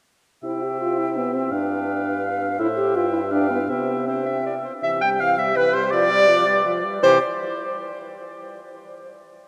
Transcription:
0.43 bassoon C3, french horn E4, clarinet C5, oboe E5, flute G5
0.62 french horn G4
0.81 french horn F4
0.98 french horn E4
1.17 french horn B3
1.34 french horn C4
1.51 bassoon G2, french horn D4, clarinet B4, oboe F5, flute G5
2.24 flute F5
2.59 bassoon A2, french horn E4, clarinet C5, oboe E5, flute E5
2.77 french horn G4
2.95 bassoon G2, french horn F4, clarinet C5, oboe E5, flute G5
3.13 french horn E4
3.31 french horn D4, clarinet B4, oboe F5, flute G5
3.50 french horn B3
3.69 bassoon C3, french horn B3, clarinet C5, oboe E5, flute G5
4.07 french horn C4, clarinet C5, oboe E5, flute G5
4.26 clarinet E5
4.46 clarinet D5
4.65 clarinet C5
4.83 bassoon C3, french horn E3, oboe E5, clarinet E5, flute E5
5.01 french horn G3, clarinet G5, flute G5, oboe G5
5.20 french horn E3, oboe F5, flute F5, clarinet F5
5.38 french horn G3, flute E5, oboe E5, clarinet E5
5.56 french horn E3, flute B4, oboe B4, clarinet B4
5.74 french horn G3, oboe C5, flute C5, clarinet C5
5.90 french horn F3, oboe D5, flute D5, clarinet D5
6.10 french horn G3
6.28 french horn F3
6.46 french horn G3
6.65 french horn F3
6.84 french horn G3
7.02 bassoon C3, french horn E3, oboe G4, clarinet C5, flute C5

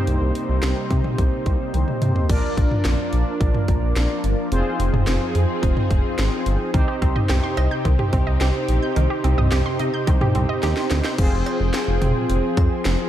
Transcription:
Already playing: string machine C3 G3 A#3 D#4, analog polysynth C4 D#4 G4 C5
0.07 analog synth bass C2, closed hi-hat
0.21 analog synth bass C2
0.35 closed hi-hat
0.49 analog synth bass C2
0.63 analog synth bass C2, snare, closed hi-hat
0.91 analog synth bass C3, kick, closed hi-hat
1.04 mid tom
1.18 analog synth bass C2, kick, closed hi-hat
1.46 analog synth bass C2, kick, closed hi-hat
1.74 analog synth bass C2, closed hi-hat, high tom
1.88 mid tom
2.02 analog synth bass C3, closed hi-hat, mid tom
2.16 floor tom
2.30 analog synth bass A#1, string machine F3 A#3 D4, analog polysynth D4 F4 A#4 D5, kick, closed hi-hat, crash
2.58 analog synth bass A#1, kick, closed hi-hat
2.71 mid tom
2.85 analog synth bass A#1, snare, closed hi-hat
3.13 analog synth bass A#1, closed hi-hat
3.41 analog synth bass A#1, kick, closed hi-hat
3.55 mid tom
3.68 analog synth bass A#1, kick, closed hi-hat
3.82 analog synth bass A#1
3.96 analog synth bass A#1, snare, closed hi-hat
4.24 analog synth bass G1, closed hi-hat
4.52 analog synth bass F1, string machine C4 D#4 G#4, analog polysynth C4 F4 G#4 C5, closed hi-hat
4.80 analog synth bass F1, closed hi-hat
4.93 analog synth bass F1, mid tom
5.07 analog synth bass F1, snare, closed hi-hat
5.35 analog synth bass F2, closed hi-hat
5.63 analog synth bass F1, kick, closed hi-hat
5.77 mid tom
5.91 analog synth bass F1, kick, closed hi-hat
6.18 analog synth bass G#1, snare, closed hi-hat
6.46 analog synth bass G1, closed hi-hat
6.74 analog synth bass C2, string machine C3 C4 D#4 G4, synth arpeggio sound D#3, analog polysynth C4 D#4 G4 C5, kick, closed hi-hat
6.88 synth arpeggio sound G4
7.02 analog synth bass C2, synth arpeggio sound C4, kick, closed hi-hat
7.16 synth arpeggio sound D#5, mid tom
7.29 analog synth bass C2, synth arpeggio sound G4, snare, closed hi-hat
7.43 synth arpeggio sound C6
7.57 analog synth bass C2, synth arpeggio sound D#5, closed hi-hat, cowbell
7.71 synth arpeggio sound G6
7.85 analog synth bass C2, synth arpeggio sound D#3, kick, closed hi-hat
7.99 synth arpeggio sound G4, mid tom
8.13 analog synth bass C2, synth arpeggio sound C4, kick, closed hi-hat
8.27 analog synth bass C2, synth arpeggio sound D#5
8.41 analog synth bass C2, synth arpeggio sound G4, snare, closed hi-hat
8.68 analog synth bass A#1, closed hi-hat
8.82 synth arpeggio sound G6
8.96 analog synth bass C2, synth arpeggio sound D#3, closed hi-hat
9.10 synth arpeggio sound G4
9.24 analog synth bass C2, synth arpeggio sound C4, closed hi-hat
9.38 analog synth bass C2, synth arpeggio sound D#5, mid tom
9.52 analog synth bass C2, synth arpeggio sound G4, snare, closed hi-hat
9.66 synth arpeggio sound C6
9.79 analog synth bass C3, synth arpeggio sound D#5, closed hi-hat
9.94 synth arpeggio sound G6
10.07 analog synth bass C2, synth arpeggio sound D#3, kick, closed hi-hat
10.21 synth arpeggio sound G4, mid tom
10.35 analog synth bass C2, synth arpeggio sound C4, closed hi-hat
10.49 synth arpeggio sound D#5
10.63 analog synth bass D#2, synth arpeggio sound G4, snare, closed hi-hat
10.77 snare
10.91 analog synth bass D2, snare, closed hi-hat
11.05 synth arpeggio sound G6, snare
11.18 analog synth bass F1, string machine F3 C4 G#4 G5, analog polysynth C4 F4 G#4 C5, kick, closed hi-hat, crash
11.32 analog synth bass F1
11.46 closed hi-hat, cowbell
11.60 analog synth bass F1
11.74 snare, closed hi-hat
11.88 analog synth bass F1
12.02 analog synth bass F1, closed hi-hat, mid tom
12.30 analog synth bass F1, closed hi-hat
12.57 analog synth bass F2, kick, closed hi-hat, cowbell
12.85 analog synth bass F1, snare, closed hi-hat

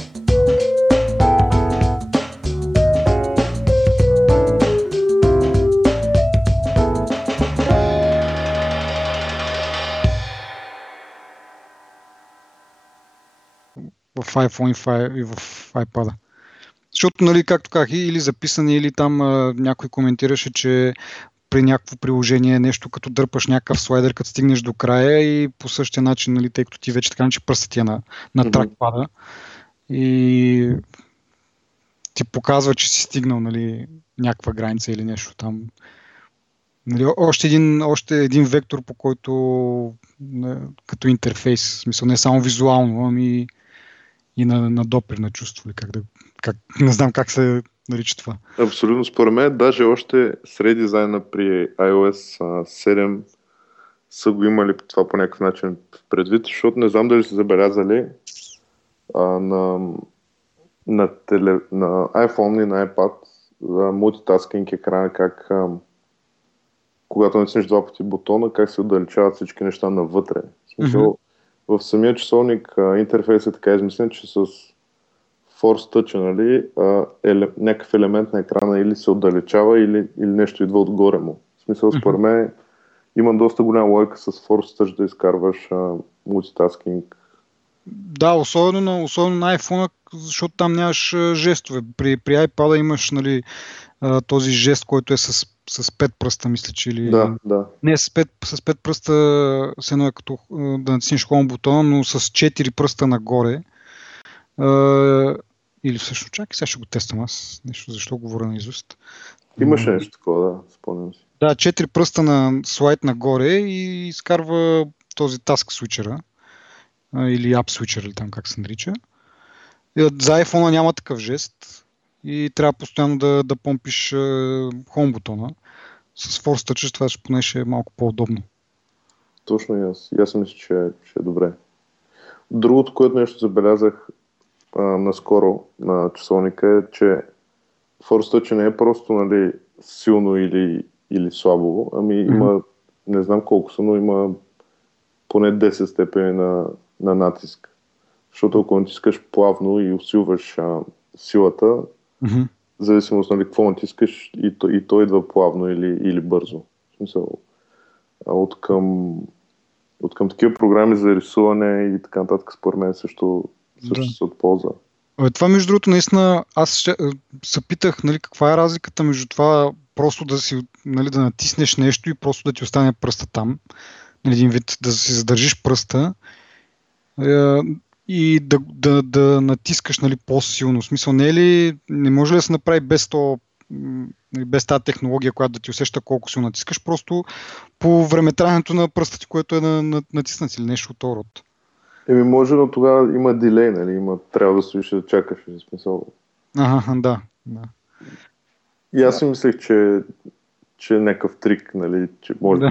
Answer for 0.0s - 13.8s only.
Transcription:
0.15 high conga, maracas
0.27 fretless electric bass D2, vibraphone B4, kick, closed hi-hat, maracas
0.46 snare, maracas
0.58 vibraphone C5, closed hi-hat, high conga, maracas
0.77 maracas
0.90 fretless electric bass A1, snare, closed hi-hat, maracas
1.08 high conga, maracas
1.19 upright piano B3 E4 G#4 A4, vibraphone G5, kick, closed hi-hat, low conga, maracas
1.38 vibraphone F#5, kick, maracas
1.50 fretless electric bass F#1, upright piano B3 E4 G#4 A4, kick, closed hi-hat, maracas
1.70 snare, maracas
1.81 kick, closed hi-hat, maracas
2.01 high conga, maracas
2.13 snare, closed hi-hat, low conga, maracas
2.32 maracas
2.44 fretless electric bass D2, vibraphone F#4, closed hi-hat, low conga, maracas
2.62 high conga, maracas
2.75 fretless electric bass D#2, vibraphone D#5, kick, closed hi-hat, maracas
2.93 snare, maracas
3.06 upright piano C#4 F4 F#4 G#4, vibraphone C#5, kick, closed hi-hat, high conga, maracas
3.24 maracas
3.36 fretless electric bass A#1, snare, closed hi-hat, maracas
3.55 high conga, maracas
3.67 vibraphone C5, kick, open hi-hat, low conga, maracas
3.85 kick, maracas
3.98 fretless electric bass B1, vibraphone B4, kick, closed hi-hat, maracas
4.16 maracas
4.29 upright piano C#4 D4 E4 A4, kick, closed hi-hat, maracas
4.47 fretless electric bass A1, high conga, maracas
4.60 vibraphone G#4, snare, closed hi-hat, low conga, maracas
4.78 maracas
4.86 vibraphone F#4
4.91 vibraphone G4, closed hi-hat, low conga, maracas
5.09 high conga, maracas
5.22 fretless electric bass D2, upright piano C4 E4 F4 G4, kick, closed hi-hat, maracas
5.41 snare, maracas
5.54 kick, closed hi-hat, high conga, maracas
5.72 maracas
5.84 fretless electric bass A1, vibraphone D5, snare, closed hi-hat, maracas
6.02 high conga, maracas
6.15 vibraphone E5, kick, closed hi-hat, low conga, maracas
6.33 kick, maracas
6.46 fretless electric bass F#1, kick, closed hi-hat, maracas
6.63 snare, maracas
6.76 fretless electric bass G#1, upright piano B3 E4 G#4 A4, kick, closed hi-hat, maracas
6.95 high conga, maracas
7.07 snare, maracas
7.26 snare, maracas
7.38 fretless electric bass D2, snare, low conga, maracas
7.56 snare, high conga, maracas
7.66 upright piano C#4 F4, high conga
7.70 fretless electric bass D#2, upright piano F#4, vibraphone D#5, kick, crash
7.74 upright piano G#4
8.02 crash
8.12 ride
8.21 crash
8.28 ride
8.36 crash
8.46 ride
8.55 crash
8.62 ride
8.71 crash
8.81 ride
8.88 crash
8.96 ride
9.05 crash
9.14 ride
9.21 crash
9.29 ride
9.39 crash
9.47 ride
9.54 crash
9.63 ride
9.74 crash
10.04 kick, crash

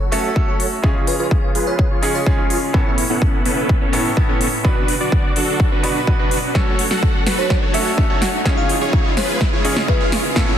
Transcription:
Already playing: grand piano A3 C#4 F#4 A4, riser
0.00 supersaw synth F#4 A4 C#5
0.12 grand piano A3 C#4 F#4 A4, fm electric piano E5, open hi-hat
0.24 fm electric piano E5
0.35 grand piano A3 C#4 F#4 A4, kick
0.48 supersaw synth F#4 A4 C#5
0.60 open hi-hat
0.82 grand piano C#3 G#3 C#4 F4 G#4, supersaw synth F4 G#4 C#5, kick
1.07 fm electric piano B4, open hi-hat
1.19 supersaw synth F4 G#4 C#5, fm electric piano B4
1.31 kick
1.55 supersaw synth F4 G#4 B4, open hi-hat
1.67 fm electric piano C#5
1.79 kick
1.91 supersaw synth F4 G#4 C#5
2.02 grand piano C#3 G#3 C#4 F4 G#4, open hi-hat
2.15 fm electric piano C#5
2.26 grand piano C#3 G#3 C#4 F4 G#4, kick
2.38 supersaw synth F4 G#4 C#5
2.50 open hi-hat
2.73 grand piano A2 B3 C#4 E4 A4, supersaw synth B3 C#4 E4 A4 C#5, kick
2.98 open hi-hat
3.10 supersaw synth B3 C#4 E4 A4 F#5
3.22 kick
3.46 supersaw synth B3 C#4 E4 A4 B4, open hi-hat
3.69 kick
3.81 supersaw synth B3 C#4 E4 A4 C#5
3.93 grand piano A2 B3 C#4 E4 A4, open hi-hat
4.17 grand piano B3 C#4 E4 A4, kick
4.29 supersaw synth B3 C#4 E4 A4 C#5
4.41 open hi-hat
4.63 grand piano B2 B3 D4 F#4 B4, supersaw synth D4 F#4 B4, kick
4.88 open hi-hat
5.00 supersaw synth D4 F#4 D5
5.12 kick
5.36 supersaw synth D4 F#4 A4, open hi-hat
5.60 kick
5.72 supersaw synth D4 F#4 B4
5.83 grand piano B2 B3 D4 F#4 B4, open hi-hat
6.07 grand piano B2 B3 D4 F#4 B4, kick
6.19 supersaw synth D4 F#4 B4
6.31 open hi-hat
6.54 grand piano A3 C#4 F#4 A4, supersaw synth F#4 A4 C#5, kick, snare
6.79 open hi-hat
6.91 supersaw synth F#4 A4 F#5, snare
7.03 kick
7.26 supersaw synth F#4 A4 B4, snare, open hi-hat
7.38 fm electric piano C#5
7.50 kick, snare
7.62 supersaw synth F#4 A4 C#5
7.73 grand piano A3 C#4 F#4 A4, fm electric piano E5, open hi-hat
7.86 fm electric piano E5
7.97 grand piano A3 C#4 F#4 A4, kick
8.10 supersaw synth F#4 A4 C#5
8.22 fm electric piano F#5, snare, open hi-hat
8.44 grand piano C#3 G#3 C#4 F4 G#4, supersaw synth F4 G#4 C#5, kick, snare
8.57 fm electric piano F5
8.69 open hi-hat
8.81 supersaw synth F4 G#4 C#5
8.93 kick
9.17 supersaw synth F4 G#4 B4, fm electric piano C#5, snare, open hi-hat
9.41 kick, snare
9.53 supersaw synth F4 G#4 C#5
9.64 grand piano C#3 G#3 C#4 F4 G#4, open hi-hat
9.77 snare
9.88 grand piano C#3 G#3 C#4 F4 G#4, fm electric piano B4, kick
10.00 supersaw synth F4 G#4 C#5
10.12 snare, open hi-hat
10.35 grand piano A2 B3 C#4 E4 A4, supersaw synth B3 C#4 E4 A4 C#5, kick, snare

